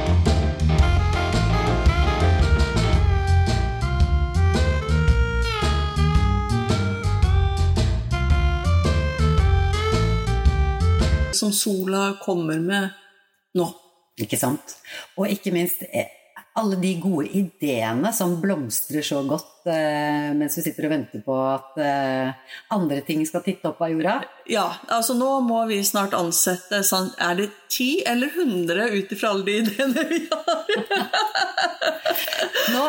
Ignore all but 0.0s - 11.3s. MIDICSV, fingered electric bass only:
0, 0, Header, 1, 2, 480
1, 0, Start_track
1, 0, Tempo, 536673
1, 711, Time_signature, 4, 2, 24, 8
1, 10132, End_track
2, 0, Start_track
2, 0, Title_t, "Fingered electric bass"
2, 0, Program_c, 0, 33
2, 66, Note_on_c, 0, 41, 84
2, 173, Note_off_c, 0, 41, 0
2, 230, Note_on_c, 0, 38, 102
2, 423, Note_off_c, 0, 38, 0
2, 542, Note_on_c, 0, 39, 96
2, 649, Note_off_c, 0, 39, 0
2, 705, Note_on_c, 0, 29, 106
2, 1007, Note_off_c, 0, 29, 0
2, 1190, Note_on_c, 0, 33, 96
2, 1382, Note_off_c, 0, 33, 0
2, 1492, Note_on_c, 0, 34, 102
2, 1602, Note_off_c, 0, 34, 0
2, 1664, Note_on_c, 0, 38, 91
2, 1857, Note_off_c, 0, 38, 0
2, 1970, Note_on_c, 0, 41, 86
2, 2080, Note_off_c, 0, 41, 0
2, 2143, Note_on_c, 0, 38, 100
2, 2336, Note_off_c, 0, 38, 0
2, 2453, Note_on_c, 0, 33, 84
2, 2561, Note_off_c, 0, 33, 0
2, 2622, Note_on_c, 0, 29, 93
2, 2815, Note_off_c, 0, 29, 0
2, 2934, Note_on_c, 0, 29, 87
2, 3042, Note_off_c, 0, 29, 0
2, 3110, Note_on_c, 0, 34, 77
2, 3301, Note_off_c, 0, 34, 0
2, 3416, Note_on_c, 0, 36, 80
2, 3523, Note_off_c, 0, 36, 0
2, 3581, Note_on_c, 0, 38, 86
2, 3775, Note_off_c, 0, 38, 0
2, 3892, Note_on_c, 0, 41, 80
2, 4000, Note_off_c, 0, 41, 0
2, 4063, Note_on_c, 0, 38, 83
2, 4256, Note_off_c, 0, 38, 0
2, 4369, Note_on_c, 0, 39, 77
2, 4478, Note_off_c, 0, 39, 0
2, 4544, Note_on_c, 0, 34, 99
2, 4845, Note_off_c, 0, 34, 0
2, 5027, Note_on_c, 0, 38, 80
2, 5219, Note_off_c, 0, 38, 0
2, 5334, Note_on_c, 0, 39, 79
2, 5442, Note_off_c, 0, 39, 0
2, 5502, Note_on_c, 0, 43, 80
2, 5696, Note_off_c, 0, 43, 0
2, 5817, Note_on_c, 0, 46, 82
2, 5924, Note_off_c, 0, 46, 0
2, 5992, Note_on_c, 0, 43, 86
2, 6183, Note_off_c, 0, 43, 0
2, 6299, Note_on_c, 0, 31, 82
2, 6406, Note_off_c, 0, 31, 0
2, 6465, Note_on_c, 0, 29, 100
2, 6658, Note_off_c, 0, 29, 0
2, 6781, Note_on_c, 0, 29, 90
2, 6887, Note_off_c, 0, 29, 0
2, 6952, Note_on_c, 0, 34, 79
2, 7143, Note_off_c, 0, 34, 0
2, 7256, Note_on_c, 0, 36, 83
2, 7364, Note_off_c, 0, 36, 0
2, 7427, Note_on_c, 0, 38, 85
2, 7620, Note_off_c, 0, 38, 0
2, 7738, Note_on_c, 0, 41, 75
2, 7846, Note_off_c, 0, 41, 0
2, 7912, Note_on_c, 0, 38, 84
2, 8104, Note_off_c, 0, 38, 0
2, 8218, Note_on_c, 0, 39, 82
2, 8326, Note_off_c, 0, 39, 0
2, 8389, Note_on_c, 0, 29, 102
2, 8691, Note_off_c, 0, 29, 0
2, 8873, Note_on_c, 0, 33, 90
2, 9065, Note_off_c, 0, 33, 0
2, 9183, Note_on_c, 0, 34, 84
2, 9290, Note_off_c, 0, 34, 0
2, 9353, Note_on_c, 0, 38, 83
2, 9546, Note_off_c, 0, 38, 0
2, 9663, Note_on_c, 0, 41, 79
2, 9770, Note_off_c, 0, 41, 0
2, 9834, Note_on_c, 0, 38, 85
2, 10026, Note_off_c, 0, 38, 0
2, 10132, End_track
0, 0, End_of_file